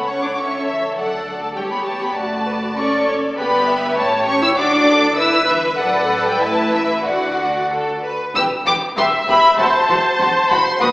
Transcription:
Already playing: C#2 A4 C#5 F#5
0.07 C#4 C#6
0.22 D4 D6
0.37 C#4 A4 E5 C#6
0.67 E3 E5
0.97 D2 F#3 A4 D5 F#5
1.42 A3 A5
1.56 E2 G3 G4 C#5 G5
1.71 B3 B5
1.85 A3 A5
2.01 B3 B5
2.16 F#1 A3 F#4 D5 A5
2.47 B4
2.77 C#4 A4 D5 C#6
3.08 C#5
3.37 G1 B3 G4 B4 D5 B5
3.67 E5
3.97 A1 A3 G4 C#5 A5
4.26 C#4 C#6
4.41 E4 E6
4.57 D2 D4 F#4 D5 D6
4.87 A4
5.17 G1 E4 B4 E6
5.48 E3 E5
5.78 A1 F#3 A4 D5 F#5
6.25 G3 G5
6.41 A1 A3 E4 E5 A5
6.72 E3 E5
7.04 D2 D3 F#4 D5 F#5
7.70 A4
8.02 B4
8.35 E1 E2 G4 B4 E6
8.66 E1 E2 G4 B4 D6
8.97 E1 E2 G4 B4 E5 C6
9.28 E1 E2 G4 B4 B5
9.58 E1 E2 F#4 C5 A5
9.89 E1 E2 F#4 C5
10.20 E1 E2 F#4 C5
10.50 E1 E2 F#4 C5 B5
10.67 C6
10.80 D#2 F#4 B4 D#6

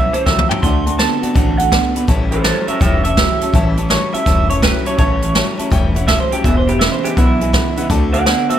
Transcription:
Already playing: B1 A2 E3 G3 C#4 E4 E5
0.13 A2 E3 G3 C#4 E4 C5 C#5 E5 A5, closed hi-hat
0.25 C#2 A2 E3 F#3 G3 C#4 E4 C#5 E5 G5, kick, snare
0.39 mid tom
0.49 A2 F#3 G3 C#4 E4 C#5 E5 G5 A5, floor tom
0.62 D2 D3 A3 C4 F#4 D5 F#5 A5 C6, kick, closed hi-hat
0.86 D3 A3 C4 F#4 D5 F#5 A5, closed hi-hat
0.98 D3 A3 B3 C4 F#4 D5 F#5 A5 C6, snare, closed hi-hat
1.22 D3 A3 B3 C4 F#4 D5 F#5 A5, muted upright bass stroke, closed hi-hat
1.34 A1 D3 A3 C4 F#4 D5 F#5 A5, kick, closed hi-hat
1.58 D3 A3 C4 F#4 D5 F#5 A5, closed hi-hat
1.71 D3 A3 B3 C4 F#4 D5 F#5 A5, kick, snare, closed hi-hat
1.94 D3 A3 B3 C4 F#4 D5 F#5 B5, muted upright bass stroke, closed hi-hat
2.07 A1 A2 E3 G3 C#4 E4 C#5 E5 A5, kick, closed hi-hat
2.31 A2 E3 G3 C#4 E4 A4 C5 C#5 E5 B5, closed hi-hat
2.43 A2 E3 F#3 G3 C#4 E4 A4 C5 C#5 E5 A5, snare, closed hi-hat
2.67 A2 F#3 G3 C#4 E4 C#5 E5 A5, muted upright bass stroke, closed hi-hat
2.80 E1 A2 E3 G3 C#4 E4 C#5 E5 G5, kick, closed hi-hat
3.03 A2 E3 G3 C#4 E4 C#5 E5 A5, closed hi-hat
3.16 A2 E3 F#3 G3 C#4 E4 C#5 E5 G5, kick, snare, closed hi-hat
3.39 A2 F#3 G3 C#4 E4 C#5 E5 A5, muted upright bass stroke, closed hi-hat
3.53 A1 A2 E3 G3 C#4 E4 C#5 E5 A5, kick, closed hi-hat
3.76 A2 E3 G3 C#4 E4 C#5 E5 A5, closed hi-hat
3.89 A2 E3 F#3 G3 C#4 E4 C#5 E5 A5, snare, closed hi-hat
4.12 A2 F#3 G3 C#4 E4 C#5 E5 A5, muted upright bass stroke, closed hi-hat
4.25 E1 A2 E3 G3 C#4 E4 C#5 E5 A5, kick, snare, closed hi-hat
4.49 A2 E3 G3 C#4 E4 C#5 E5 A5, closed hi-hat
4.62 A2 E3 F#3 G3 C#4 E4 B4 C#5 E5 G5, kick, snare, closed hi-hat
4.85 A2 F#3 G3 C#4 E4 C#5 E5 A5, muted upright bass stroke, closed hi-hat
4.98 A1 A2 E3 G3 C#4 E4 C#5 E5 A5, kick, closed hi-hat
5.21 A2 E3 G3 C#4 E4 C#5 E5 A5, closed hi-hat
5.34 A2 E3 F#3 G3 C#4 E4 C#5 E5 A5, snare, closed hi-hat
5.57 A2 F#3 G3 C#4 E4 C#5 E5 A5, muted upright bass stroke, closed hi-hat
5.70 E1 A2 E3 G3 C#4 E4 C#5 E5 G5, kick, closed hi-hat
5.95 A2 E3 G3 C#4 E4 C#5 E5 F#5, closed hi-hat
6.07 A2 E3 F#3 G3 C#4 E4 C#5 E5 A5, kick, snare, closed hi-hat
6.20 C5
6.30 A2 F#3 G3 C#4 E4 G4 C#5 E5 A5, muted upright bass stroke, closed hi-hat
6.44 E1 E2 B2 E3 G#3 D4 E4 B4 E5 G#5, kick, closed hi-hat
6.57 C5
6.67 E2 B2 E3 G#3 D4 E4 G4 B4 E5 B5, closed hi-hat
6.79 E2 C#3 E3 G#3 D4 E4 B4 E5 B5, snare, closed hi-hat
6.92 C5
7.03 E2 C#3 E3 G#3 D4 E4 G4 B4 E5 G#5, muted upright bass stroke, closed hi-hat
7.16 B1 E2 B2 E3 G#3 D4 E4 B4 E5 F#5, kick, closed hi-hat
7.40 E2 B2 E3 G#3 D4 E4 B4 E5 G#5, closed hi-hat
7.52 E2 C#3 E3 G#3 D4 E4 B4 E5 F#5, kick, snare, closed hi-hat
7.76 E2 C#3 E3 G#3 D4 E4 B4 E5 F#5, muted upright bass stroke, closed hi-hat
7.90 D2 D3 A3 C4 F#4 D5 F#5 A5, kick, closed hi-hat
8.13 D3 A3 C4 F#4 D5 F#5 A5, closed hi-hat
8.26 D3 A3 B3 C4 F#4 D5 F#5 A5, snare, closed hi-hat
8.49 D3 B3 C4 F#4 C5 D5 E5 F#5 A5, muted upright bass stroke, closed hi-hat
8.53 A3

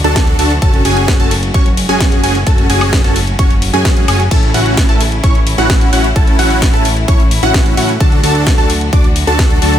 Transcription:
Already playing: B2 D3 F#3 D4 F#4
0.04 D2 D4 F#4 A4 A5, closed hi-hat
0.16 kick, snare, closed hi-hat
0.27 closed hi-hat
0.39 D2 D4 F#4 A4 A5, open hi-hat, ride
0.50 closed hi-hat
0.62 F#1 A2 C#3 C#4 F#4 A4 A5, kick, closed hi-hat
0.74 closed hi-hat
0.85 F#1 C#4 F#4 G#4 G#5, open hi-hat, ride
0.97 closed hi-hat
1.08 kick, snare, closed hi-hat
1.20 F#1 C#4 F#4 A4 A5, closed hi-hat
1.31 open hi-hat, ride
1.43 closed hi-hat
1.54 F#1 C#4 F#4 C#5 C#6, kick, closed hi-hat
1.66 closed hi-hat
1.77 open hi-hat, ride
1.89 F#1 C#4 F#4 G#4 G#5, closed hi-hat
2.00 kick, snare, closed hi-hat
2.12 closed hi-hat
2.24 F#1 C#4 F#4 G#4 G#5, open hi-hat, ride
2.35 closed hi-hat
2.47 F#1 C#4 F#4 A4 A5, kick, closed hi-hat
2.58 closed hi-hat
2.70 F#1 C#4 F#4 G#4 G#5, open hi-hat, ride
2.81 open hi-hat, high woodblock
2.93 kick, snare, closed hi-hat
3.04 F#1 C#4 F#4 A4 A5, snare, closed hi-hat
3.16 open hi-hat, ride
3.27 closed hi-hat
3.39 F#1 C#4 F#4 C#5 C#6, kick, closed hi-hat
3.51 closed hi-hat
3.62 open hi-hat, ride
3.74 F#2 C#4 F#4 G#4 G#5, closed hi-hat
3.85 kick, snare, closed hi-hat
3.97 closed hi-hat
4.08 F#1 C#4 F#4 G#4 G#5, open hi-hat, ride, high woodblock
4.20 closed hi-hat
4.31 A1 E3 C#4 E4 A4 A5, kick, closed hi-hat, crash
4.43 closed hi-hat
4.54 A1 C#4 E4 F#4 F#5, open hi-hat, ride
4.66 closed hi-hat
4.77 kick, snare, closed hi-hat
4.89 A1 C#4 E4 A4 A5, closed hi-hat
5.01 open hi-hat, ride
5.12 closed hi-hat
5.24 A1 C#4 E4 C#5 C#6, kick, closed hi-hat
5.35 closed hi-hat
5.47 open hi-hat, ride
5.58 A1 C#4 E4 F#4 F#5, closed hi-hat
5.70 kick, snare, closed hi-hat
5.81 closed hi-hat
5.93 A1 C#4 E4 F#4 F#5, open hi-hat, ride
6.04 closed hi-hat
6.16 A1 C#4 E4 A4 A5, kick, closed hi-hat
6.27 closed hi-hat
6.39 A1 C#4 E4 F#4 F#5, open hi-hat, ride
6.51 open hi-hat
6.62 kick, snare, closed hi-hat
6.74 A1 C#4 E4 A4 A5, closed hi-hat
6.85 open hi-hat, ride
6.97 closed hi-hat
7.08 A1 C#4 E4 C#5 C#6, kick, closed hi-hat
7.20 closed hi-hat
7.31 open hi-hat, ride
7.43 A1 C#4 E4 F#4 F#5, closed hi-hat
7.54 kick, snare, closed hi-hat
7.66 closed hi-hat
7.77 A2 C#4 E4 F#4 F#5, open hi-hat, ride
7.89 closed hi-hat
8.00 D2 D3 F#3 D4 F#4 A4 A5, kick, closed hi-hat
8.12 closed hi-hat
8.24 D2 D4 F#4 A4 A5, open hi-hat, ride
8.35 closed hi-hat
8.47 kick, snare, closed hi-hat
8.58 D2 D4 F#4 A4 A5, closed hi-hat
8.70 open hi-hat, ride
8.81 closed hi-hat
8.93 D2 D4 F#4 D5 D6, kick, closed hi-hat
9.04 closed hi-hat
9.16 open hi-hat, ride
9.27 D2 D4 F#4 A4 A5, closed hi-hat
9.39 kick, snare, closed hi-hat
9.50 closed hi-hat
9.62 D2 D4 F#4 A4 A5, open hi-hat, ride
9.74 closed hi-hat

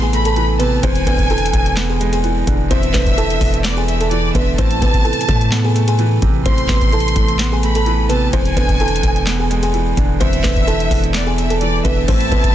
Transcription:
Already playing: A1 A2 C3 E3 A3 B3
0.02 G#4 G#5
0.13 A3 B5, closed hi-hat
0.25 A4 A5, closed hi-hat
0.36 E3, closed hi-hat
0.59 C3 B3 B4 A5, closed hi-hat
0.83 E1 E2 C4 C5 G#5, kick, closed hi-hat
0.95 closed hi-hat
1.07 E1 D3 B3 B4, kick, closed hi-hat
1.19 kick, closed hi-hat
1.30 E3 A4 A5, closed hi-hat
1.38 closed hi-hat
1.46 closed hi-hat
1.53 E1, kick, closed hi-hat
1.66 closed hi-hat
1.77 B3, snare, clap, closed hi-hat
1.90 G#4 G#5
2.00 G#3, closed hi-hat
2.13 G#4 G#5, closed hi-hat
2.24 E3, closed hi-hat
2.47 E1 D3, kick, closed hi-hat
2.71 E1 E2 C4 C5 E5, kick, closed hi-hat
2.83 closed hi-hat
2.94 E1 D3 B3 B4, kick, snare, clap, closed hi-hat
3.06 kick, closed hi-hat
3.18 E3 A4 A5, closed hi-hat
3.30 closed hi-hat
3.41 E1, kick, open hi-hat
3.54 closed hi-hat
3.64 B3 D5, snare, clap, closed hi-hat
3.77 G#4 G#5
3.88 E5, closed hi-hat
4.00 A4 A5, closed hi-hat
4.11 E3 D5, closed hi-hat
4.35 E1 D3 B3 B4 E5, kick, closed hi-hat
4.58 A1 A2 C4 C5 A5, kick, closed hi-hat
4.71 closed hi-hat
4.81 A1 C3 B3 B4, kick, closed hi-hat
4.94 kick, closed hi-hat
5.05 E3 A4 A5, closed hi-hat
5.13 closed hi-hat
5.21 closed hi-hat
5.28 A2 A3, kick, closed hi-hat
5.41 closed hi-hat
5.52 B3, snare, clap, closed hi-hat
5.65 G#4 G#5
5.75 A3, closed hi-hat
5.88 G#4 G#5, closed hi-hat
5.99 E3, closed hi-hat
6.22 A1 C3, kick, closed hi-hat
6.45 A1 A2 C4 C5 C6, kick, closed hi-hat
6.58 closed hi-hat
6.69 A1 C3 B3 B4, kick, snare, clap, closed hi-hat
6.81 kick, closed hi-hat
6.92 E3 A4 A5, closed hi-hat
7.00 closed hi-hat
7.08 closed hi-hat
7.16 A1 A3, kick, closed hi-hat
7.28 closed hi-hat
7.39 B3, snare, clap, closed hi-hat
7.52 G#4 G#5
7.63 A3 B5, closed hi-hat
7.75 A4 A5, closed hi-hat
7.86 E3, closed hi-hat
8.09 C3 B3 B4 A5, closed hi-hat
8.33 E1 E2 C4 C5 G#5, kick, closed hi-hat
8.45 closed hi-hat
8.57 E1 D3 B3 B4, kick, closed hi-hat
8.69 kick, closed hi-hat
8.80 E3 A4 A5, closed hi-hat
8.88 closed hi-hat
8.96 closed hi-hat
9.03 E1, kick, closed hi-hat
9.16 closed hi-hat
9.27 B3, snare, clap, closed hi-hat
9.39 G#4 G#5
9.50 G#3, closed hi-hat
9.63 G#4 G#5, closed hi-hat
9.74 E3, closed hi-hat
9.97 E1 D3, kick, closed hi-hat
10.20 E1 E2 C4 C5 E5, kick, closed hi-hat
10.33 closed hi-hat
10.43 E1 D3 B3 B4, kick, snare, clap, closed hi-hat
10.56 kick, closed hi-hat
10.67 E3 A4 A5, closed hi-hat
10.80 closed hi-hat
10.91 E1, kick, open hi-hat
11.04 closed hi-hat
11.14 B3 D5, snare, clap, closed hi-hat
11.27 G#4 G#5
11.38 E5, closed hi-hat
11.50 A4 A5, closed hi-hat
11.61 E3 D5, closed hi-hat
11.85 E1 D3 B3 B4 E5, kick, closed hi-hat
12.08 A1 A2 A3 C4 E4 C5 E5 A5, kick, closed hi-hat, crash
12.21 closed hi-hat
12.32 A1 C3 B3 B4, kick, closed hi-hat
12.44 kick, closed hi-hat

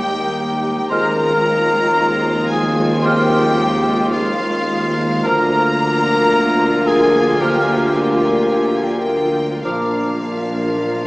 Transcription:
Already playing: D#2 D#3 G3 A#3 D#4 G4 D#5 G5 D#6
0.18 D#5
0.56 G4
0.90 D#2 D#3 F3 G#3 C4 F4 A#4 C5 A#5 F6
1.29 G#3
2.00 F5
2.36 G#4
2.51 G#4 G#5
2.71 C5
3.02 G#3 G4 C5 G5 F6
3.07 D#3
3.42 G#3
3.78 C5
4.12 F4 F5
4.51 G#4
4.90 C5
5.23 D2 D3 F3 A#3 F4 A#4 A#5 F6
5.63 A#3
5.99 A#4
6.35 F5
6.71 A#4
6.88 G#4 G#5
7.06 F4
7.40 D3 F3 G4 A#4 G5 F6
7.49 G#5
7.55 G5
7.62 G#5
7.70 G5
7.78 A#3 G#5
7.87 G5
7.95 G#5
8.02 G5
8.09 G#5
8.17 G5
8.26 G#5
8.34 G5
8.41 G#5
8.50 F5 G5
8.57 G#5
8.64 G5
8.75 G#5
8.83 G5
8.89 A#4 G#5
9.00 G5
9.27 F4
9.63 A#1 A#2 F3 A#3 D4 F4 A#4 F5 D6
10.43 A#4
10.80 D5

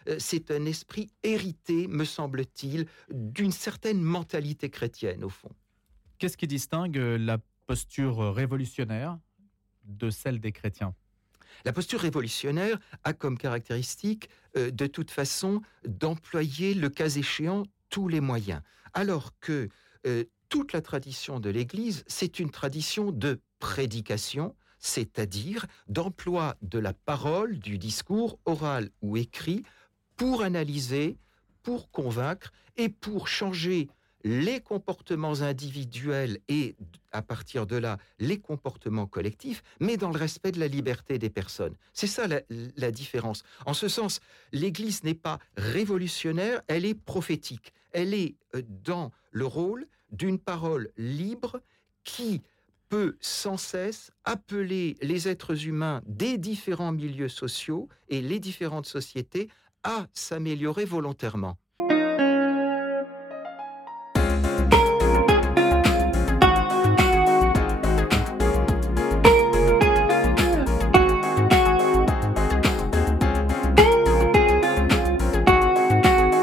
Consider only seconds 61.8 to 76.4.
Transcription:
Already playing: F4
61.88 F3 A#3 C#4 D#4 F4
62.19 C#4
63.31 D#5
63.45 F5
63.59 G#5
63.87 A#5
64.15 C#2 G#3 C4 C#4 F4 G#4, kick, closed hi-hat, crash, shaker
64.30 closed hi-hat, shaker
64.44 G#3 C4 C#4 F4, open hi-hat, shaker
64.58 C2, closed hi-hat, shaker
64.72 G#3 C4 C#4 F4 G#4 A#4, kick, snare, clap, closed hi-hat, tambourine, shaker
64.86 C4, closed hi-hat, shaker
65.00 A#1 G#3 C4 C#4 F4 G#4, open hi-hat, shaker
65.14 F4, closed hi-hat, shaker
65.28 G#3 C4 C#4 F4 G#4, kick, closed hi-hat, shaker
65.43 C2 G#4, closed hi-hat, shaker
65.57 G#3 C4 C#4 F4, open hi-hat, shaker
65.71 C#2 C4, closed hi-hat, shaker
65.85 G#3 C4 C#4 F4 G#4, kick, snare, clap, closed hi-hat, tambourine, shaker
65.99 C2, closed hi-hat, shaker
66.13 A#1 G#3 C4 C#4 F4, open hi-hat, shaker
66.28 A1 G#4, closed hi-hat, shaker
66.42 G#1 D#3 G#3 C4 D#4 F#4, kick, closed hi-hat, shaker
66.56 C4, closed hi-hat, shaker
66.70 G#3 C4 D#4 F#4, open hi-hat, shaker
66.84 G#2 F#4, closed hi-hat, shaker
66.98 G#3 C4 D#4 F4 F#4, kick, snare, clap, closed hi-hat, tambourine, shaker
67.13 G#1 G#4, closed hi-hat, shaker
67.26 G#3 C4 D#4 F#4, open hi-hat, shaker
67.41 A#1, closed hi-hat, shaker
67.55 G#1 G#3 C4 D#4 F4 G#4, kick, closed hi-hat, shaker
67.69 closed hi-hat, shaker
67.83 G#1 G#3 C4 D#4 F#4, open hi-hat, shaker
67.98 G#4, closed hi-hat, shaker
68.11 G#2 G#3 C4 D#4 F#4, kick, snare, clap, closed hi-hat, tambourine, shaker
68.26 C4, closed hi-hat, shaker
68.40 A#1 C#3 A#3 C#4 F4 G#4, open hi-hat, shaker
68.54 B1, closed hi-hat, shaker
68.68 A#1 G#4, kick, closed hi-hat, shaker
68.83 closed hi-hat, shaker
68.96 A#3 C#4 F4 G#4, open hi-hat, shaker
69.11 G#1, closed hi-hat, shaker
69.25 A#3 C#4 F4 G#4 A#4, kick, snare, clap, closed hi-hat, tambourine, shaker
69.39 A#3, closed hi-hat, shaker
69.53 F1 A#3 C#4 F4 G#4, open hi-hat, shaker
69.67 F4, closed hi-hat, shaker
69.81 A#3 C#4 F4 G#4, kick, closed hi-hat, shaker
69.95 G#1 G#4, closed hi-hat, shaker
70.09 A#3 C#4 F4 G#4, open hi-hat, shaker
70.24 A#1 A#3, closed hi-hat, shaker
70.38 A#3 C#4 F4 G#4, kick, snare, clap, closed hi-hat, tambourine, shaker
70.52 G#1, closed hi-hat, shaker
70.66 A#1 A#3 C#4 F4 A#4, open hi-hat, shaker
70.80 A1 G#4, closed hi-hat, shaker
70.94 G#1 D#3 C4 D#4 F#4 G#4, kick, closed hi-hat, shaker
71.09 C4, closed hi-hat, shaker
71.23 C4 D#4 F#4 G#4, open hi-hat, shaker
71.37 G#2 F#4, closed hi-hat, shaker
71.51 C4 D#4 F#4 G#4, kick, snare, clap, closed hi-hat, tambourine, shaker
71.65 G#1 G#4, closed hi-hat, shaker
71.79 C4 D#4 F#4 G#4, open hi-hat, shaker
71.94 G#1, closed hi-hat, shaker
72.08 C4 D#4 F#4 G#4, kick, closed hi-hat, shaker
72.22 G#2, closed hi-hat, shaker
72.36 G#1 C4 D#4 F#4 G#4 D#5, open hi-hat, shaker
72.50 C2 G#4, closed hi-hat, shaker
72.64 C4 D#4 F#4 G#4 G#5, kick, snare, clap, closed hi-hat, tambourine, shaker
72.79 F1 C4, closed hi-hat, shaker
72.92 D#2 C4 D#4 F#4 G#4, open hi-hat, shaker
73.07 D2, closed hi-hat, shaker
73.21 C#2 C4 C#4 F4 G#4, kick, closed hi-hat, shaker
73.35 closed hi-hat, shaker
73.49 C4 C#4 F4 G#4, open hi-hat, shaker
73.63 C2, closed hi-hat, shaker
73.78 C4 C#4 F4 G#4 A#4, kick, snare, clap, closed hi-hat, tambourine, shaker
73.92 C4, closed hi-hat, shaker
74.06 A#1 C4 C#4 F4 G#4, open hi-hat, shaker
74.20 F4, closed hi-hat, shaker
74.34 C4 C#4 F4 G#4, kick, closed hi-hat, shaker
74.48 C2 G#4, closed hi-hat, shaker
74.63 C4 C#4 F4 G#4, open hi-hat, shaker
74.77 C#2 C4, closed hi-hat, shaker
74.91 C4 C#4 F4 G#4, kick, snare, clap, closed hi-hat, tambourine, shaker
75.05 C2, closed hi-hat, shaker
75.19 A#1 C4 C#4 F4 A#4, open hi-hat, shaker
75.33 A1 G#4, closed hi-hat, shaker
75.47 G#1 D#3 C4 D#4 F#4 G#4, kick, closed hi-hat, shaker
75.62 C4, closed hi-hat, shaker
75.75 C4 D#4 F#4 G#4, open hi-hat, shaker
75.90 G#2 F#4, closed hi-hat, shaker
76.04 C4 D#4 F#4 G#4, kick, snare, clap, closed hi-hat, tambourine, shaker
76.18 G#1 G#4, closed hi-hat, shaker
76.32 C4 D#4 F#4 G#4, open hi-hat, shaker

